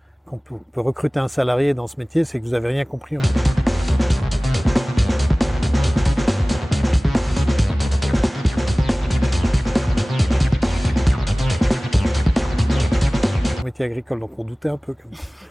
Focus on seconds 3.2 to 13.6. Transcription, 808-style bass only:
X:1
M:4/4
L:1/16
Q:"Swing 16ths" 1/4=138
K:Dblyd
V:1 name="808-style bass" clef=bass
C,,3 G,,,3 C,,3 G,,,3 z G,,, z2 | D,,3 A,,,3 D,,3 A,,,3 z A,,, z2 | D,,3 A,,,3 D,,3 D,,3 z A,,, z2 | C,,3 G,,,3 C,,3 G,,,3 z G,,, z2 |
C,,3 G,,,3 C,,3 G,,,3 z G,,, z2 | D,,3 A,,,3 D,,3 A,,,3 z A,,, z2 |]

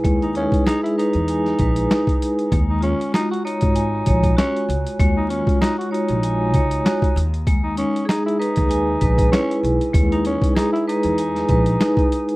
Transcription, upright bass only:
X:1
M:4/4
L:1/16
Q:"Swing 16ths" 1/4=97
K:Ebphr
V:1 name="Upright bass" clef=bass
^D,,3 z4 =E,,3 B,,,2 z4 | E,,3 z4 A,,,3 B,,,2 z2 D,, z | E,,3 z4 B,,,3 D,,2 z2 ^D,,2- | ^D,,3 z4 D,,3 B,,,2 z2 =B,,, z |
^D,,3 z4 =E,,3 B,,,2 z4 |]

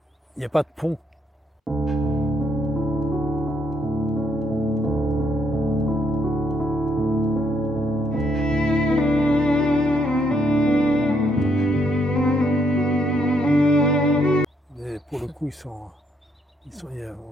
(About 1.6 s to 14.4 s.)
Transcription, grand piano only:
X:1
M:3/4
L:1/8
Q:1/4=57
K:D
V:1 name="Grand piano"
(3D,, A,, C (3E F E (3A,, C A,, | (3D,, C A,, (3E F E (3A,, C A,, | (3D,, A,, B, (3E F E (3A,, B, A,, | (3G,, D, B, (3D F D (3D, B, D, |]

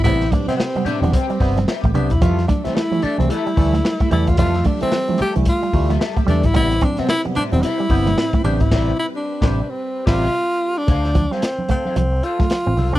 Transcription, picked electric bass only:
X:1
M:4/4
L:1/16
Q:"Swing 16ths" 1/4=111
K:Ddor
V:1 name="Picked electric bass" clef=bass
A,,,2 z4 z E,,, z2 G,,,2 z A,,, C,, E,,, | F,,2 z4 z C,, z2 D,,2 z2 E,, E,, | F,,2 z4 z C,, z2 D,,2 z2 E,, ^G,,, | A,,,2 z4 z E,,, z2 G,,,2 z2 A,,, ^G,,, |
A,,,2 z3 A,,,2 z3 A,,,2 z4 | D,,3 z4 z C,,2 z3 A,,, C,, ^C,, |]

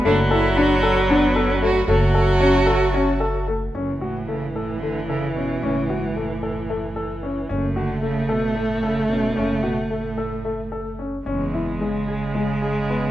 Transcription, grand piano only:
X:1
M:7/8
L:1/8
Q:1/4=112
K:F#m
V:1 name="Grand piano"
A, A D A D A A, | A, A C A C A A, | C F A, A A, A C | C F A, A A, A C |
C F A, A A, A C | C F A, A A, A C | C E G, G G, G B, |]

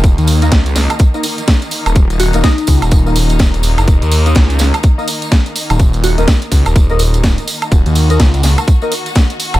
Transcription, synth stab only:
X:1
M:4/4
L:1/16
Q:"Swing 16ths" 1/4=125
K:Ebm
V:1 name="Synth stab"
z3 [B,EBe] z4 z [B,EBe] z6 | z3 [B,EBe] z4 z [B,EBe] z6 | z3 [B,EBe] z4 z [B,EBe] z6 | z3 [B,EBe] z4 z [B,EBe] z6 |
z3 [B,EBe] z4 z [B,EBe] z6 |]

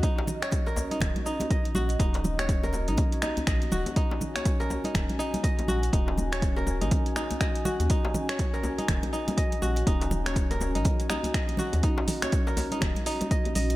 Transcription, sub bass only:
X:1
M:4/4
L:1/16
Q:"Swing 16ths" 1/4=122
K:Ebm
V:1 name="Sub bass" clef=bass
z8 E,,, z4 z B,,,2 | E,,,6- E,,, B,,, z4 B,,, z E,,, z | z8 E,,, z4 z B,,,2 | E,,,6- E,,, B,,, z6 z E,, |
z8 E,,, z4 z B,,,2 | E,,,6- E,,, B,,, z6 z E,, | z8 E,,, z4 z B,,,2 |]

